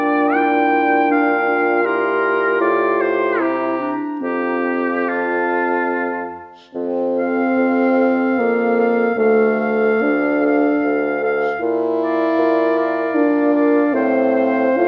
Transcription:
Already playing: A#2 D4 D5 G5
0.34 E4 G5
1.10 D4 F5
1.48 F4
1.84 E4 G4 A#4 C6
2.59 A2 F4 D5
3.01 C5
3.39 C3 E4 G4 A#5
3.80 D4
4.21 F2 C4 F4 G4
5.08 F4 A5
6.75 F2 C4
7.16 A4 F5
7.58 F2
7.99 A4 F5
8.39 F2 A#3
8.77 A4 F5
9.16 D2 A3 A4 F5
9.58 A4 F5
10.02 D2 D4
10.42 A4 F5
10.83 D2
11.22 A4 F5
11.61 A#2 E4
11.99 A#4 F5
12.04 D5
12.39 A#2
12.76 A#4 D5 F5
13.15 A#2 D4
13.52 A#4 D5 F5
13.93 A2 C4 C5 F5
14.35 C5 F5
14.77 A2 F4

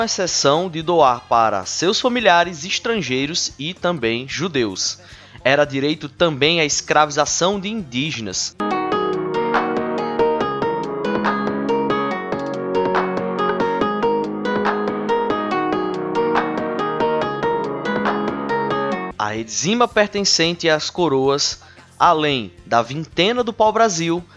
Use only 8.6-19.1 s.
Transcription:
Already playing: D#1 G#2 G#3 B3 D#4
8.70 D#3 F#4 A#4, closed hi-hat
8.92 D#1 F#3 G#4, kick, closed hi-hat
9.13 D#3, closed hi-hat
9.34 A#3 A#4, closed hi-hat
9.56 D#3 F#4, clap, closed hi-hat
9.77 D#1 D#4, kick, closed hi-hat
9.98 D#3 G#4, closed hi-hat
10.09 E1
10.19 D#2 A#4 D#5, kick, closed hi-hat
10.41 C#2 C#3 C#4 E4 G#4, kick, closed hi-hat
10.62 C#2 E3 A#4, kick, closed hi-hat
10.83 C#3, closed hi-hat
11.05 G#3 B4, closed hi-hat
11.15 C#2, kick
11.26 C#3 G#4, clap, closed hi-hat
11.47 C#2 C#4, kick, closed hi-hat
11.68 C#3 A#4, closed hi-hat
11.90 F#1 G#4 C#5, kick, closed hi-hat
12.11 F#2 F#3 F#4 A#4 C#5, closed hi-hat
12.32 F#1 C#3 G#4, kick, closed hi-hat
12.39 closed hi-hat
12.46 closed hi-hat
12.54 F#2, closed hi-hat
12.75 F#3 A#4, closed hi-hat
12.85 F#1, kick
12.96 F#2 F#4, clap, closed hi-hat
13.17 F#1 A#3, kick, closed hi-hat
13.39 F#2 G#4, closed hi-hat
13.49 cross-stick
13.60 F#1 C#4 A#4, kick, open hi-hat
13.81 G#1 G#2 B3 D#4 G#4, kick, closed hi-hat
14.02 G#1 D#3 A#4, kick, closed hi-hat
14.24 G#2, closed hi-hat
14.45 B1 G#3 B4, closed hi-hat
14.56 G#1, kick
14.66 G#2 G#4, clap, closed hi-hat
14.87 G#1 B3, kick, closed hi-hat
15.09 G#2 A#4, closed hi-hat
15.30 D#1 D#4 G#4, kick, closed hi-hat
15.51 D#3 F#4 A#4, closed hi-hat
15.73 D#1 F#3 G#4, kick, closed hi-hat
15.94 D#3, closed hi-hat
16.15 A#3 A#4, closed hi-hat
16.36 D#3 F#4, clap, closed hi-hat
16.58 D#1 D#4, kick, closed hi-hat
16.79 D#3 G#4, closed hi-hat
16.90 E1
17.00 D#2 A#4 D#5, kick, closed hi-hat
17.22 C#2 C#3 C#4 E4 G#4, kick, closed hi-hat
17.43 C#2 E3 A#4, kick, closed hi-hat
17.64 C#3, closed hi-hat
17.85 G#3 B4, closed hi-hat
17.96 C#2, kick
18.07 C#3 G#4, clap, closed hi-hat
18.28 C#2 C#4, kick, closed hi-hat
18.49 C#3 A#4, closed hi-hat
18.70 F#1 G#4 C#5, kick, closed hi-hat
18.92 F#2 F#3 F#4 A#4 C#5, closed hi-hat

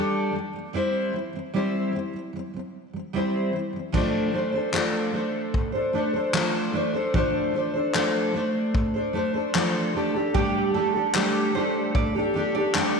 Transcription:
Already playing: G3 A3 D4 G4 A4
0.33 G3 A3
0.53 G3 A3
0.73 G3 C4 E4 C5
1.13 G3 C4
1.33 G3 C4
1.54 G3 C4 E4 C5
1.93 G3 C4
2.13 G3 C4
2.33 G3 C4
2.54 G3 C4
2.93 G3 C4
3.13 G3 C4 E4 C5
3.53 G3 C4
3.73 G3 C4
3.92 F3 A3 D4 A4 C5, kick, crash
4.32 A3 D4 A4 C5
4.52 D4 A4 C5
4.72 F3 A3 D4 A4 C5, clap
5.13 A3 D4 A4 C5
5.54 kick
5.72 D4 A4 C5
5.93 A3 D4 A4 C5
6.13 D4 A4 C5
6.33 F3 A3 D4 A4 C5, clap
6.73 A3 D4 A4 C5
6.94 D4 A4 C5
7.14 F3 A3 D4 A4 C5, kick
7.54 A3 D4 A4 C5
7.74 D4 A4 C5
7.94 F3 A3 D4 A4 C5, clap
8.34 A3 D4 A4 C5
8.75 kick
8.94 D4 A4 C5
9.13 A3 D4 A4 C5
9.34 D4 A4 C5
9.54 F3 A3 D4 A4 C5, clap
9.94 A3 D4 G4 A4
10.14 D4 G4 A4
10.34 G3 A3 D4 G4 A4, kick
10.74 A3 D4 G4 A4
10.93 D4 G4 A4
11.14 G3 A3 D4 G4 A4, clap
11.55 A3 D4 G4 A4 C5
11.95 D5, kick
12.15 D4 G4 A4
12.34 A3 D4 G4 A4
12.55 D4 G4 A4 D5
12.74 G3 A3 D4 G4 A4, clap

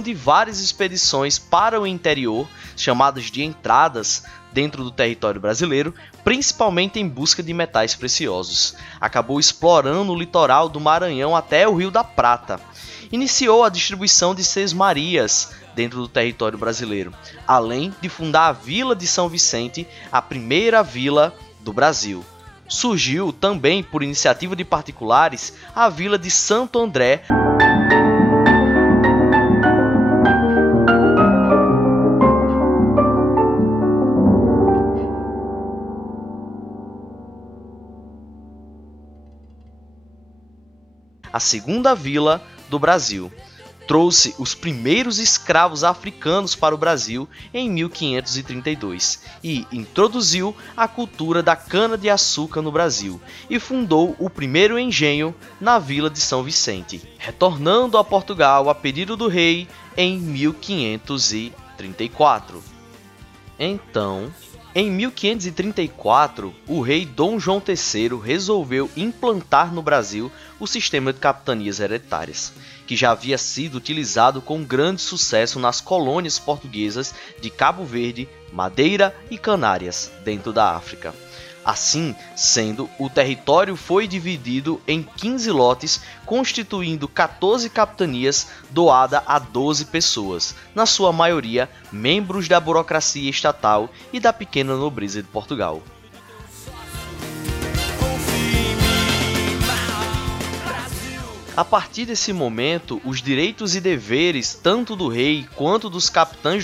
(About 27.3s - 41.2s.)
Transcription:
Already playing: D2 A2 A3 D4 A4 F#5 G5 F#6 G6
27.32 A3
27.46 D4 A4
27.60 A5 A6
27.75 A2
27.90 D4 A4 A#5 A#6
28.04 A3
28.19 A2
28.32 D4 A4
28.46 D2 A5 A6
28.61 C4
28.75 D#4 F#4
28.90 A2
29.04 C4 A#5 A#6
29.19 D#4 F#4
29.33 A5 A6
29.49 A2
29.63 D#4 F#4 F#5 F#6
29.78 C4
29.95 A2
30.11 D#4 F#4
30.22 D#2 G6
30.27 G5
30.42 A#3
30.56 D#4 G4
30.72 A#2
30.87 A#3 F5 F6
31.02 D#4 G4
31.17 C2 D#5 D#6
31.33 C4
31.50 D#4 G#4 D5 D6
31.69 C3
31.85 C4
32.03 D#4 G#4
32.21 D2 C5 C6
32.42 C4
32.61 D4 F#4
32.79 A2
32.97 C4 D5 D6
33.17 D4 F#4
33.37 A4 A5
33.59 A2
33.81 D4 F#4
34.02 C4
34.16 G1
34.25 D2 A2
34.33 G3
34.43 A#3 F#4
34.47 D4
34.51 D4
34.60 G4
34.68 G5

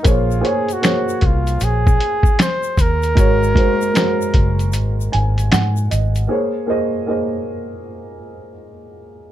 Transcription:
Already playing: D#4
0.03 A#1 A#3 G#4 C5 C#5, kick, closed hi-hat, shaker
0.09 F4
0.31 shaker
0.40 A#3 G#4 C5 C#5
0.45 G#4, closed hi-hat
0.68 closed hi-hat, shaker
0.73 F#4
0.81 A#3 G#4 C5 C#5, finger snap, snare, closed hi-hat, shaker
1.09 shaker
1.21 C2, kick, closed hi-hat
1.26 F4
1.47 closed hi-hat, shaker
1.60 A#1 G#4, closed hi-hat, shaker
1.87 kick, shaker
2.00 closed hi-hat
2.23 kick, shaker
2.39 C5, finger snap, snare, closed hi-hat, shaker
2.63 shaker
2.77 D#2 A#4, kick, closed hi-hat, shaker
3.03 closed hi-hat, shaker
3.15 G#1 G#3 F#4 A#4 C#5, kick, closed hi-hat, shaker
3.43 shaker
3.54 G#3 F#4 A#4 C5, kick, closed hi-hat
3.82 shaker
3.94 G#3 F#4 A#4 C5, finger snap, snare, closed hi-hat, shaker
4.22 shaker
4.34 F#1, kick, closed hi-hat
4.59 closed hi-hat, shaker
4.73 G#1, closed hi-hat, shaker
5.01 shaker
5.12 G#1 G#5, closed hi-hat
5.38 closed hi-hat, shaker
5.51 G#2 F#5, finger snap, snare, closed hi-hat, shaker
5.77 shaker
5.91 G#1 D#5, closed hi-hat, shaker
6.16 closed hi-hat, shaker
6.27 A#3 G#4 C5 C#5
6.66 A#3 G#4 C5 D#5
7.06 A#3 G#4 C5 D#5

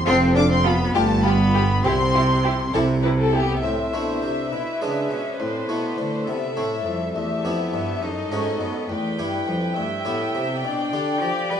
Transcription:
0.06 F1 F2 C4 F4 A4 C6
0.35 D4 F4 A4 D6
0.49 C4 C6
0.64 B3 F4 A4 B5
0.94 G1 G2 A3 F4 G4 A5
1.23 B3 F4 G4 B5
1.54 F4 G4
1.83 C2 C3 C4 E4 G4 C6
2.15 E4 G4
2.44 E4 G4
2.74 C2 C3 E4 G4 A4
3.03 E4 B4
3.19 A4
3.33 B3 E4 G4
3.63 A2 C4 C5 E5
3.93 B2 A3 C4 D4 E4
4.23 C3
4.52 B2 E4 B4 D5
4.81 C#3 G#3 B3 D4
5.10 B2 C#4
5.40 A2 C4 C5
5.68 B2 A3 B3 E4
5.97 D3 A3
6.26 C3 B3 A4 E5
6.56 A2 A3 C4 E4
6.85 F2 G3
7.14 E2 A3 G4 E5 A5
7.43 F2 B3 E4 G4
7.73 G2
8.01 F#2 D#4 A4 D#5
8.30 G#2 A3 C#4 D#4 F#4
8.60 F#2 B3
8.89 E2 A3 B4 G5
9.18 G2 G3 E4 G4
9.47 F2 G3
9.76 G2 A3 E5
10.05 A2 B3 E4 G4
10.35 C3
10.63 B2 D4 D5 G5
10.92 D3 D4 G4
11.21 F3 G4
11.50 G3 B4 G5

